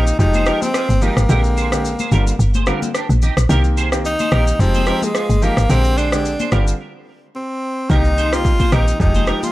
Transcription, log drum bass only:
Already playing: A#1
0.19 F1
0.89 G1
1.17 G#1
1.29 A#1
2.12 G1
2.39 G1
3.09 A#1
3.37 A#1
3.49 C2
4.32 A#1
4.59 F1
5.30 G1
5.57 G#1
5.70 A#1
6.52 G1
7.90 C2
8.72 A#1
9.00 F1

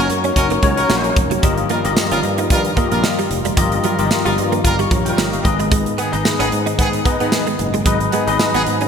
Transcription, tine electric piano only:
Already playing: C#4 F#4 A#4 C#5
0.62 C#4 F#4 A#4 C#5
1.43 G2 F4 G4 A#4 D#5
1.84 F4 G4 A#4 D#5
2.76 F4 G4 A#4 D#5
3.57 G2 F4 G4 A#4 D#5
3.98 F4 G4 A#4 D#5
4.79 F5 C#6
4.91 C#5 A#5
5.05 A#4 G5
5.18 G4 D#5
5.32 F5
5.43 G#2 D#4 G#4 B4 D#5
6.12 D#4 G#4 B4 D#5
7.05 D#4 G#4 B4 D#5
7.59 G#2
7.85 D#4 G#4 B4 D#5
8.27 D#4 G#4 B4 D#5

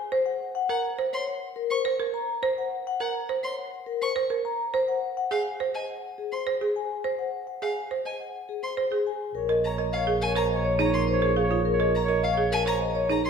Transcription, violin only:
0.69 F#5
1.13 C6
1.70 C#6
3.00 F#5
3.43 C6
4.02 C#6
5.31 F5
5.74 G#5
6.32 C6
7.62 F5
8.05 G#5
8.63 C6
9.64 A#5
9.93 F5
10.21 G#5
10.36 A#5
10.79 A#5
10.94 C6
11.95 A#5
12.24 F5
12.52 G#5
12.67 A#5
13.10 A#5
13.25 C6

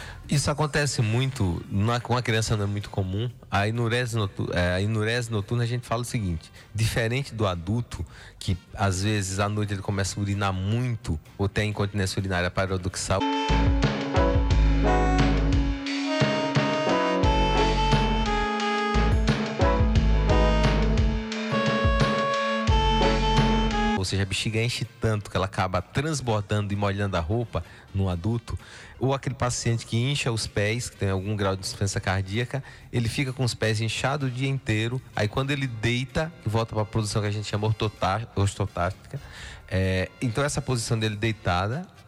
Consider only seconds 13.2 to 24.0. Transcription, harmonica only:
Already playing: A4
14.86 F#4
16.07 D#4
16.57 D#4
17.24 A4
17.77 A4
18.26 G#4
18.61 G#4
20.31 D#4
21.52 C#5
22.01 C#5
22.70 A4
23.23 A4
23.73 G#4

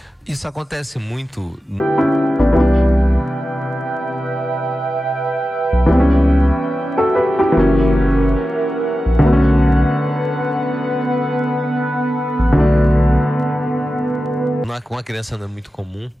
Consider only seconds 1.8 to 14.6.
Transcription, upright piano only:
Already playing: F3 A3 B3 D4 E4 F4 G4 A4
1.98 C#4 E4
2.39 B3 D4
2.53 E3 G3
2.57 B3 D4
5.86 E3 G3
5.91 B3 C4
6.00 C#4
6.98 F#4 A4
7.15 G4 B4
7.39 E4 G4
7.52 E3 F#3
7.57 A#3 C#4
9.19 D3 F#3
9.24 A3 B3
9.33 C#4
12.52 D3 F#3
12.57 A3 D4

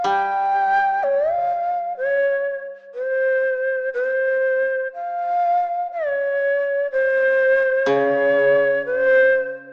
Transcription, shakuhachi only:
0.06 G5
1.03 C#5
1.34 F5
1.97 C#5
2.95 C5
3.94 C5
4.94 F5
5.92 C#5
6.92 C5
7.90 C#5
8.86 C5

